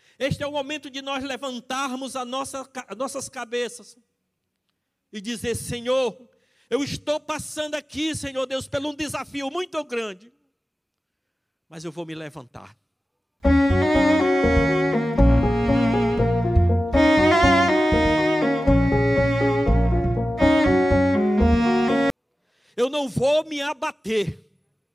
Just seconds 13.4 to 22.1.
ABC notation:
X:1
M:7/8
L:1/16
Q:1/4=121
K:Ebm
V:1 name="Cello"
D3 E3 D6 B,2 | B,12 z2 | E3 F3 E6 D2 | D12 z2 |
E2 D4 A,2 B,4 D2 |]
V:2 name="Grand piano"
D2 G2 D2 G2 B,2 G2 B,2 | D2 A2 D2 A2 B,2 F2 B,2 | D2 G2 D2 G2 B,2 G2 B,2 | D2 A2 D2 A2 B,2 F2 B,2 |
D2 G2 D2 G2 B,2 G2 B,2 |]
V:3 name="Upright bass" clef=bass
E,, z G,, z G,,2 z2 E,, E,4- E, | B,,,2 B,,,2 B,,,4 B,,,3 F,,2 z | E,, z G,, z G,,2 z2 E,, E,4- E, | B,,,2 B,,,2 B,,,4 B,,,3 B,,,2 z |
E,, z G,, z G,,2 z2 E,, E,4- E, |]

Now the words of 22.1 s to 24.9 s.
Eu não vou me abater.